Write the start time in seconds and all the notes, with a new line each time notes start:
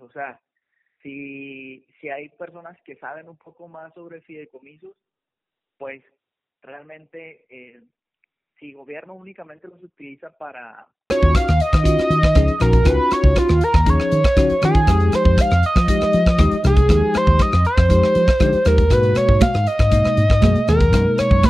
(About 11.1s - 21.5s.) Already playing: C#4 D#4 F4 F#4
11.10 C#5, cross-stick, closed hi-hat
11.23 D#2, kick
11.35 F5, kick, cross-stick, closed hi-hat
11.48 D#2, cross-stick, closed hi-hat
11.60 D#5, closed hi-hat
11.73 D#3, kick, cross-stick, closed hi-hat
11.84 C#4 D#4 F4 F#4, kick, closed hi-hat
11.98 muted slap bass stroke, cross-stick, closed hi-hat
12.10 D#3, closed hi-hat
12.23 kick, cross-stick
12.35 C#2 F3 C#4 D#4 G#4, kick, cross-stick, closed hi-hat
12.48 muted slap bass stroke, closed hi-hat
12.60 A#1 F3 C#4 D#4 F#4 A#4, cross-stick, closed hi-hat
12.73 kick, closed hi-hat
12.85 C#2 C#4 D#4 F4 F#4 B4, kick, cross-stick, closed hi-hat
13.11 C#5, muted slap bass stroke, cross-stick, closed hi-hat
13.24 C#2, kick
13.36 F4, kick, cross-stick, closed hi-hat
13.48 D#2, cross-stick, closed hi-hat
13.61 A#4, closed hi-hat
13.74 D#2, kick, cross-stick
13.86 F3 C#4 D#4 G#4 C#5, kick, closed hi-hat
14.00 cross-stick
14.12 D#3, closed hi-hat
14.24 muted slap bass stroke, kick, cross-stick, closed hi-hat
14.37 C#3 F3 C#4 D#4 F#4, kick, cross-stick, closed hi-hat
14.50 muted slap bass stroke, closed hi-hat
14.62 D#3 F3 C#4 D#4 F4 G#4, cross-stick, closed hi-hat
14.75 kick, closed hi-hat
14.87 F2 F3 G#3 D#4 G4, kick, cross-stick, closed hi-hat
15.00 closed hi-hat
15.12 C5, muted slap bass stroke, cross-stick, closed hi-hat
15.25 F2, kick
15.38 F5, kick, cross-stick, closed hi-hat
15.51 F2, cross-stick, closed hi-hat
15.63 D#5, closed hi-hat
15.76 F3, kick, cross-stick, closed hi-hat
15.88 F3 G#3 D#4 G4, kick, closed hi-hat
16.01 muted slap bass stroke, cross-stick, closed hi-hat
16.13 F3, closed hi-hat
16.26 kick, cross-stick
16.38 D#2 F3 G#3 D#4 G4, kick, cross-stick, closed hi-hat
16.51 muted slap bass stroke, closed hi-hat
16.63 C2 F3 G#3 D#4 G#4, cross-stick, closed hi-hat
16.77 kick, closed hi-hat
16.88 D#2 F3 G#3 D#4 G4, kick, cross-stick, closed hi-hat
17.14 C5, muted slap bass stroke, cross-stick, closed hi-hat
17.27 D#2, kick
17.39 D#5, kick, cross-stick, closed hi-hat
17.52 F2, cross-stick, closed hi-hat
17.65 C5, closed hi-hat
17.77 F2, kick, cross-stick
17.89 F3 G#3 D#4 G4, kick, closed hi-hat
18.04 cross-stick
18.15 F3, closed hi-hat
18.28 muted slap bass stroke, kick, cross-stick, closed hi-hat
18.40 D3 F3 G#3 D#4 G4, kick, cross-stick, closed hi-hat
18.53 muted slap bass stroke, closed hi-hat
18.65 D#2 F3 G#3 D#4 G4 A#4, cross-stick, closed hi-hat
18.78 kick, closed hi-hat
18.90 G#2 B2 G#3 A#3 F#4 B4, kick, cross-stick, closed hi-hat, muted conga
19.03 closed hi-hat
19.15 C#5, muted slap bass stroke, cross-stick, closed hi-hat
19.28 G#2, kick
19.41 F5, kick, cross-stick, closed hi-hat, high conga
19.54 G#2, cross-stick, closed hi-hat
19.67 D#5, closed hi-hat
19.79 G#2, kick, cross-stick, closed hi-hat
19.91 B2 G#3 A#3 D#4, kick, closed hi-hat, muted conga
20.05 muted slap bass stroke, cross-stick, closed hi-hat
20.17 G#2, closed hi-hat, muted conga
20.30 kick, cross-stick
20.41 F#2 B2 G#3 A#3 G#4, kick, cross-stick, closed hi-hat, high conga
20.55 muted slap bass stroke, closed hi-hat
20.67 D#2 B2 G#3 A#3 G#4 A#4, cross-stick, closed hi-hat, muted conga
20.81 kick, closed hi-hat
20.92 F#2 B2 G#3 A#3 D#4, kick, cross-stick, closed hi-hat, muted conga
21.18 C#5, muted slap bass stroke, cross-stick, closed hi-hat
21.31 F#2, kick
21.43 B4, kick, cross-stick, closed hi-hat, high conga